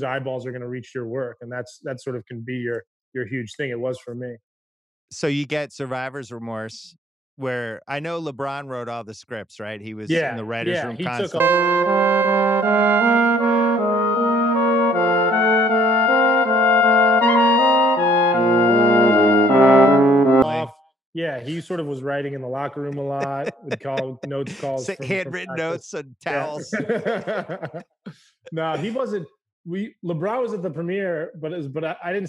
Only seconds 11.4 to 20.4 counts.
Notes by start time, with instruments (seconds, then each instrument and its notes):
Already playing: trumpet C5
11.48 trombone F3
11.85 trombone G3, trumpet C5
12.24 trombone G3
12.63 trombone G#3, trumpet F5
13.01 trombone A#3
13.39 trombone A#3, trumpet C#5
13.78 trombone G#3, trumpet A#4 D#5
14.17 trombone A#3
14.55 trumpet C#5
14.93 trombone F3, trumpet A4 F5
15.31 trombone A3, trumpet F#5
15.69 trombone A3, trumpet A4 F5
16.07 trombone C4, trumpet A#4
16.45 trombone A3, trumpet C5 F5
16.83 trombone A3, trumpet C5
17.21 trombone A#3, trumpet C#5 A#5
17.28 trumpet C6
17.35 trumpet A#5
17.59 trombone C4, trumpet D#5
17.97 trombone F3, trumpet G#5
18.34 bass trombone A#2, trumpet F5
18.72 trombone G#3
19.11 bass trombone G#2
19.49 bass trombone C3, trombone G3, trumpet E5
19.87 bass trombone C#3
20.25 bass trombone C3, trombone C4, trumpet E5